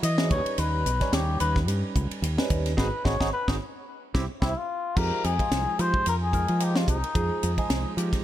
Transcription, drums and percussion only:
0.03 hi-hat pedal medium
0.03 ride medium
0.18 snare loud
0.31 kick loud
0.31 hi-hat pedal medium
0.31 ride medium
0.46 ride medium
0.58 hi-hat pedal medium
0.58 ride medium
0.86 hi-hat pedal medium
0.86 ride medium
1.01 kick medium
1.01 snare soft
1.01 ride medium
1.13 snare loud
1.13 hi-hat pedal medium
1.13 ride medium
1.40 hi-hat pedal medium
1.40 ride medium
1.56 kick medium
1.56 snare soft
1.68 hi-hat pedal medium
1.68 ride medium
1.96 kick medium
1.96 hi-hat pedal medium
1.96 ride soft
2.11 ride medium
2.24 hi-hat pedal medium
2.24 ride medium
2.38 snare loud
2.50 kick medium
2.50 hi-hat pedal medium
2.50 ride medium
2.66 snare soft
2.66 ride medium
2.78 kick medium
2.78 snare medium
3.05 kick medium
3.05 snare medium
3.21 kick medium
3.21 snare medium
3.48 kick medium
3.48 snare loud
4.15 kick medium
4.15 snare medium
4.42 kick medium
4.42 snare medium
4.97 kick loud
4.97 crash medium
5.24 hi-hat pedal medium
5.24 ride medium
5.39 kick medium
5.39 ride medium
5.52 snare loud
5.52 hi-hat pedal medium
5.52 ride medium
5.79 hi-hat pedal medium
5.79 ride medium
5.94 kick medium
6.06 hi-hat pedal medium
6.06 ride medium
6.33 kick medium
6.33 hi-hat pedal medium
6.33 ride medium
6.48 ride soft
6.60 hi-hat pedal medium
6.60 ride medium
6.76 snare medium
6.88 kick medium
6.88 hi-hat pedal medium
6.88 ride medium
7.04 ride medium
7.15 kick loud
7.15 hi-hat pedal medium
7.15 ride medium
7.43 hi-hat pedal medium
7.43 ride medium
7.58 kick medium
7.58 ride medium
7.70 snare loud
7.70 hi-hat pedal medium
7.70 ride medium
7.98 hi-hat pedal medium
7.98 ride medium
8.13 kick medium
8.13 snare soft
8.13 ride medium

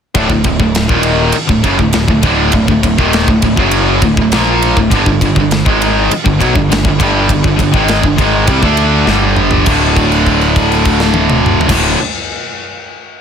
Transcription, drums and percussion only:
0.15 kick loud
0.15 ride loud
0.30 kick medium
0.44 kick medium
0.44 ride medium
0.60 kick medium
0.75 snare loud
0.75 ride medium
0.89 kick loud
1.03 ride medium
1.32 ride loud
1.49 kick medium
1.64 kick medium
1.64 ride medium
1.79 kick medium
1.93 snare loud
1.93 ride loud
2.08 kick medium
2.23 kick medium
2.23 ride medium
2.52 kick loud
2.52 ride loud
2.68 kick medium
2.83 kick medium
2.83 ride medium
2.98 kick medium
3.13 snare medium
3.13 ride loud
3.28 kick medium
3.42 kick medium
3.42 ride medium
3.57 kick medium
3.71 ride loud
4.02 kick medium
4.02 ride medium
4.17 kick medium
4.32 snare loud
4.32 ride medium
4.62 ride medium
4.77 kick medium
4.91 kick loud
4.91 ride loud
5.06 kick medium
5.21 kick medium
5.21 ride medium
5.36 kick medium
5.51 snare loud
5.51 ride medium
5.66 kick loud
5.82 ride medium
6.11 ride loud
6.26 kick medium
6.41 kick medium
6.41 ride medium
6.55 kick medium
6.72 snare loud
6.72 ride loud
6.85 kick loud
7.00 kick medium
7.00 ride medium
7.29 kick loud
7.29 ride loud
7.44 kick medium
7.59 kick medium
7.59 ride medium
7.74 kick medium
7.88 snare loud
7.88 ride loud
8.03 kick medium
8.18 kick medium
8.18 ride medium
8.47 kick loud
8.47 ride loud
8.63 kick medium
8.77 ride medium
9.07 snare medium
9.37 mid tom medium
9.51 floor tom medium
9.66 kick loud
9.66 crash loud
9.96 kick medium
9.96 crash soft
10.12 crash medium
10.26 kick soft
10.26 crash soft
10.41 crash medium
10.56 kick medium
10.56 crash soft
10.72 crash soft
10.85 kick medium
10.85 crash medium
11.00 snare loud
11.14 high tom loud
11.30 mid tom loud
11.46 mid tom loud
11.61 floor tom loud
11.69 kick loud
11.69 snare medium
11.69 crash loud

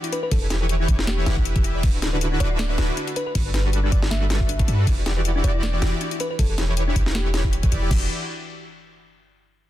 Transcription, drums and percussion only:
0.04 closed hi-hat medium
0.12 closed hi-hat medium
0.31 kick loud
0.31 closed hi-hat medium
0.31 crash soft
0.50 snare medium
0.50 closed hi-hat medium
0.69 closed hi-hat medium
0.88 kick medium
0.88 closed hi-hat medium
0.99 snare medium
1.07 snare loud
1.07 closed hi-hat medium
1.26 snare medium
1.26 closed hi-hat medium
1.37 kick medium
1.45 closed hi-hat medium
1.56 kick loud
1.56 closed hi-hat medium
1.64 closed hi-hat medium
1.83 kick loud
1.83 closed hi-hat medium
1.83 crash soft
2.02 snare medium
2.02 closed hi-hat medium
2.21 closed hi-hat medium
2.40 closed hi-hat medium
2.59 snare loud
2.59 closed hi-hat medium
2.78 snare medium
2.78 closed hi-hat medium
2.97 closed hi-hat medium
3.08 closed hi-hat medium
3.16 closed hi-hat medium
3.35 kick loud
3.35 closed hi-hat medium
3.35 crash medium
3.54 snare medium
3.54 closed hi-hat medium
3.73 closed hi-hat medium
3.92 kick medium
3.92 closed hi-hat medium
4.02 snare medium
4.11 snare loud
4.11 closed hi-hat medium
4.30 snare medium
4.30 closed hi-hat medium
4.41 kick medium
4.49 closed hi-hat medium
4.59 kick loud
4.59 closed hi-hat medium
4.68 closed hi-hat medium
4.87 kick loud
4.87 closed hi-hat medium
4.87 crash soft
5.06 snare medium
5.06 closed hi-hat medium
5.25 closed hi-hat medium
5.44 closed hi-hat medium
5.63 snare loud
5.63 closed hi-hat medium
5.82 snare medium
5.82 closed hi-hat medium
6.01 closed hi-hat medium
6.11 closed hi-hat medium
6.20 closed hi-hat medium
6.39 kick loud
6.39 closed hi-hat medium
6.39 crash soft
6.58 snare medium
6.58 closed hi-hat medium
6.77 closed hi-hat medium
6.96 kick medium
6.96 closed hi-hat medium
7.06 snare medium
7.15 snare loud
7.15 closed hi-hat medium
7.34 snare medium
7.34 closed hi-hat medium
7.44 kick medium
7.53 closed hi-hat medium
7.63 kick loud
7.63 closed hi-hat medium
7.72 closed hi-hat medium
7.91 kick loud
7.91 crash medium

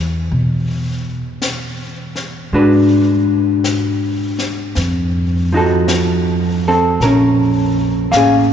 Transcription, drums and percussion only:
0.31 brush sweep soft
1.42 brush sweep soft
1.42 snare soft
1.42 hi-hat pedal soft
2.16 snare soft
2.53 brush sweep soft
3.64 brush sweep soft
3.64 snare soft
3.64 hi-hat pedal medium
4.39 snare soft
4.75 brush sweep soft
4.75 snare soft
5.88 brush sweep soft
5.88 snare soft
5.88 hi-hat pedal medium
7.01 brush sweep soft
7.01 snare soft
8.12 brush sweep soft
8.12 snare soft
8.12 hi-hat pedal soft

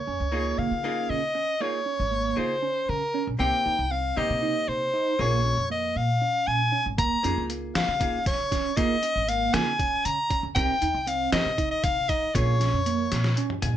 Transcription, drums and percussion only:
6.98 kick loud
6.98 closed hi-hat medium
7.24 closed hi-hat medium
7.50 closed hi-hat medium
7.75 snare loud
7.75 closed hi-hat medium
8.01 kick medium
8.01 closed hi-hat medium
8.26 kick loud
8.26 snare soft
8.26 closed hi-hat medium
8.52 kick medium
8.52 snare soft
8.52 closed hi-hat medium
8.77 kick loud
8.77 closed hi-hat medium
9.03 closed hi-hat medium
9.29 closed hi-hat medium
9.54 snare loud
9.54 closed hi-hat medium
9.79 kick medium
9.79 closed hi-hat medium
10.05 closed hi-hat medium
10.31 kick medium
10.31 closed hi-hat medium
10.56 kick loud
10.56 closed hi-hat medium
10.82 closed hi-hat medium
11.07 closed hi-hat medium
11.32 snare medium
11.32 closed hi-hat medium
11.58 kick medium
11.58 closed hi-hat medium
11.84 kick medium
11.84 closed hi-hat medium
12.09 kick medium
12.09 closed hi-hat medium
12.35 kick loud
12.35 closed hi-hat medium
12.61 snare soft
12.61 closed hi-hat medium
12.86 closed hi-hat medium
13.12 snare medium
13.12 closed hi-hat medium
13.24 snare medium
13.37 closed hi-hat medium
13.50 high tom medium
13.62 closed hi-hat medium
13.62 mid tom medium

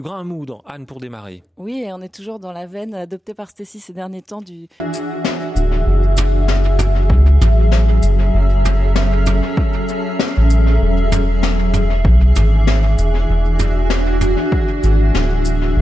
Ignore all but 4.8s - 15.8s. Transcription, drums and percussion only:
4.94 shaker medium
5.25 snare medium
5.56 shaker medium
6.17 mid tom medium
6.17 shaker medium
6.48 snare medium
6.79 mid tom medium
6.79 shaker medium
7.10 kick loud
7.41 mid tom medium
7.41 shaker medium
7.72 snare medium
8.03 shaker medium
8.65 mid tom medium
8.65 shaker medium
8.96 snare medium
9.26 mid tom medium
9.26 shaker medium
9.57 kick loud
9.88 shaker medium
10.19 snare medium
10.50 shaker medium
11.12 mid tom medium
11.12 shaker medium
11.43 snare medium
11.74 mid tom medium
11.74 shaker medium
12.05 kick loud
12.36 mid tom medium
12.36 shaker medium
12.67 snare medium
12.98 shaker medium
13.59 mid tom medium
13.59 shaker medium
13.90 snare medium
14.21 mid tom medium
14.21 shaker medium
14.52 kick loud
14.83 shaker medium
15.15 snare medium
15.45 shaker medium

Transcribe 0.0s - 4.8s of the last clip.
grain à moudre. Anne pour démarrer. Oui et on est toujours dans la veine adoptée par Stécie ces derniers temps du,